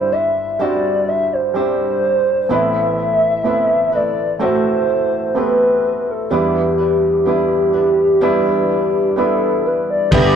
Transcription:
0.00 2.47 G1 soft
0.00 2.47 G2 medium
0.00 0.12 G3 medium
0.00 0.59 G3 medium
0.00 0.60 C4 medium
0.00 0.12 D4 soft
0.00 0.60 D4 medium
0.00 0.12 E4 medium
0.00 2.51 E4 medium
0.00 0.11 C5 medium
0.00 0.14 C5 loud
0.12 0.59 D4 soft
0.12 0.59 E4 soft
0.12 0.60 C5 soft
0.12 0.63 E5 medium
0.59 1.50 G3 medium
0.59 1.53 G3 medium
0.59 1.50 C4 medium
0.59 1.54 D4 medium
0.59 1.50 D4 medium
0.59 1.55 E4 medium
0.59 1.51 F#4 medium
0.59 1.56 C5 medium
0.59 1.10 D5 medium
1.08 1.35 E5 loud
1.33 1.56 C5 medium
1.54 2.45 G3 medium
1.54 2.50 G3 medium
1.54 2.45 C4 medium
1.54 2.46 D4 medium
1.54 2.50 D4 soft
1.54 2.50 E4 medium
1.54 2.46 G4 medium
1.54 2.50 C5 medium
1.59 2.53 C5 loud
2.49 6.27 A1 soft
2.49 3.45 A2 medium
2.49 6.27 A2 medium
2.49 4.40 E3 medium
2.49 3.40 A3 medium
2.49 3.43 A3 medium
2.49 3.41 B3 medium
2.49 3.41 C4 medium
2.49 3.44 C4 medium
2.49 3.45 E4 medium
2.49 3.41 E4 medium
2.49 3.46 B4 medium
2.49 3.96 E5 loud
3.44 4.35 A3 medium
3.44 3.93 A3 medium
3.44 4.35 B3 medium
3.44 4.36 C4 soft
3.44 3.92 C4 soft
3.44 4.36 E4 medium
3.44 3.92 E4 medium
3.44 3.91 B4 medium
3.92 4.39 A3 soft
3.92 4.40 C4 soft
3.92 4.40 E4 soft
3.92 4.40 B4 soft
3.92 4.42 D5 medium
4.39 5.35 A2 medium
4.39 6.30 E3 medium
4.39 5.31 A3 medium
4.39 5.34 A3 medium
4.39 5.31 C4 medium
4.39 5.35 C4 medium
4.39 5.36 E4 medium
4.39 5.32 F#4 medium
4.39 5.40 C5 medium
5.35 6.26 A3 medium
5.35 6.30 A3 medium
5.35 6.26 B3 medium
5.35 6.31 C4 soft
5.35 6.27 C4 medium
5.35 6.31 E4 medium
5.35 6.27 G4 medium
5.35 6.31 B4 medium
5.35 6.12 B4 medium
6.11 6.33 A4 medium
6.30 10.08 E2 medium
6.30 6.79 E3 medium
6.30 10.08 E3 medium
6.30 7.21 G3 medium
6.30 6.79 G3 medium
6.30 7.21 B3 medium
6.30 6.79 D4 medium
6.30 7.22 D4 medium
6.30 6.78 E4 medium
6.30 7.22 E4 medium
6.30 9.14 G4 medium
6.30 6.77 B4 medium
6.78 7.25 D4 soft
6.78 7.26 E4 soft
6.78 7.26 B4 soft
7.26 7.74 G3 soft
7.26 8.17 G3 medium
7.26 8.17 B3 soft
7.26 7.74 D4 medium
7.26 8.17 D4 medium
7.26 7.73 E4 medium
7.26 8.18 E4 medium
7.26 7.72 B4 medium
7.73 8.20 D4 soft
7.73 8.21 E4 soft
7.73 8.21 B4 medium
8.21 9.17 E3 medium
8.21 9.12 G3 medium
8.21 9.16 G3 medium
8.21 9.12 B3 medium
8.21 9.17 D4 medium
8.21 9.13 D4 medium
8.21 9.16 E4 medium
8.21 9.13 E4 medium
8.21 9.18 B4 medium
9.16 10.11 G3 medium
9.16 10.07 G3 medium
9.16 10.08 B3 medium
9.16 10.12 D4 medium
9.16 10.08 D4 medium
9.16 10.12 E4 medium
9.16 10.08 E4 medium
9.16 9.67 A4 medium
9.16 10.12 B4 medium
9.66 9.89 B4 medium
9.90 10.12 D5 medium
10.11 10.35 G1 loud
10.11 10.35 G2 medium
10.11 10.35 G3 medium
10.11 10.35 B3 medium
10.11 10.35 D4 medium
10.11 10.35 G4 medium
10.11 10.35 G4 loud
10.11 10.35 B4 medium
10.11 10.35 D5 medium
10.11 10.35 E5 loud
10.11 10.35 D6 medium
10.11 kick loud
10.11 crash medium

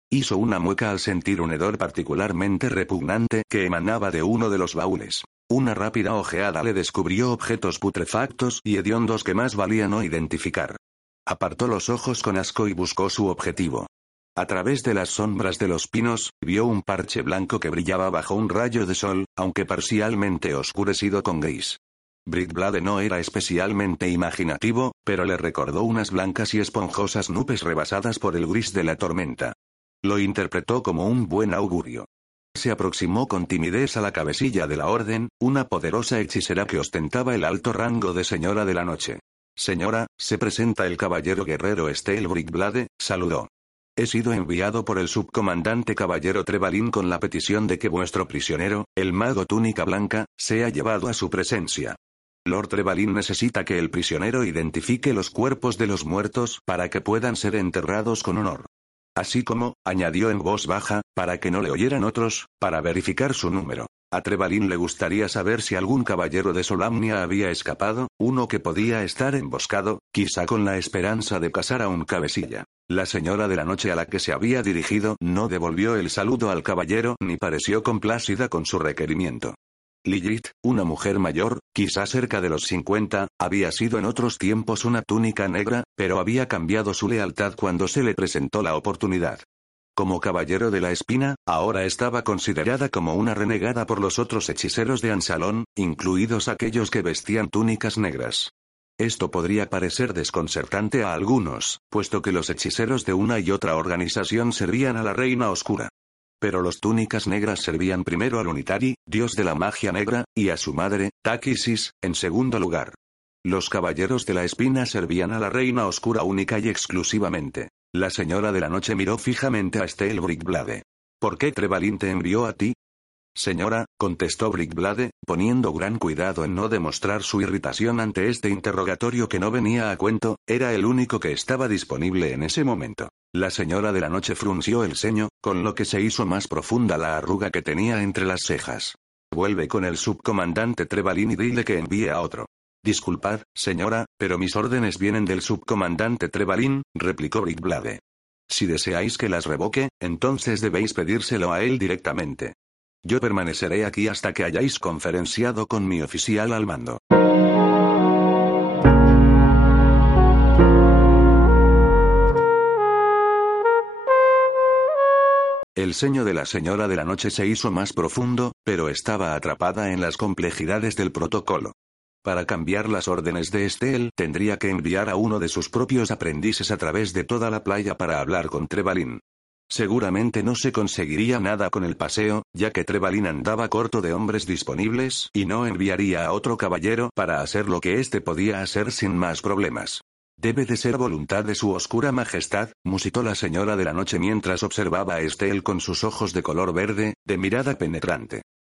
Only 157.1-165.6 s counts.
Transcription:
157.10 158.87 D#3 medium
157.10 158.81 F#3 medium
157.10 158.87 F#3 medium
157.10 162.29 A#3 medium
157.10 157.12 D#4 medium
157.10 158.81 D#4 medium
157.10 158.76 D#4 medium
157.10 158.86 A#4 medium
157.10 157.27 A#4 medium
157.10 158.77 C5 medium
157.55 157.99 G#4 medium
157.98 158.63 F#4 medium
158.84 159.46 A#1 medium
158.84 160.11 A#2 medium
158.84 160.50 C#3 medium
158.84 162.30 C#3 medium
158.84 160.50 C#4 medium
158.84 162.30 C#4 medium
158.84 160.51 A#4 medium
159.50 160.11 A#1 medium
160.15 161.85 A#1 medium
160.15 160.32 F#4 medium
160.58 162.24 F3 medium
160.58 162.24 C#4 medium
160.58 161.49 F4 medium
160.58 162.25 A#4 medium
161.47 162.33 A#4 medium
161.89 162.30 F#1 medium
162.34 162.79 A#4 medium
162.78 163.63 G#4 medium
163.64 163.80 A#4 medium
164.08 164.48 C5 loud
164.53 164.90 C5 medium
164.89 164.97 D#5 medium
164.95 165.59 C#5 medium

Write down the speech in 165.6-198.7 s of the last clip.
El ceño de la señora de la noche se hizo más profundo, pero estaba atrapada en las complejidades del protocolo. Para cambiar las órdenes de Estel, tendría que enviar a uno de sus propios aprendices a través de toda la playa para hablar con Trevalin. Seguramente no se conseguiría nada con el paseo, ya que Trevalin andaba corto de hombres disponibles y no enviaría a otro caballero para hacer lo que éste podía hacer sin más problemas. Debe de ser voluntad de su oscura majestad, musitó la señora de la noche mientras observaba a Estel con sus ojos de color verde, de mirada penetrante.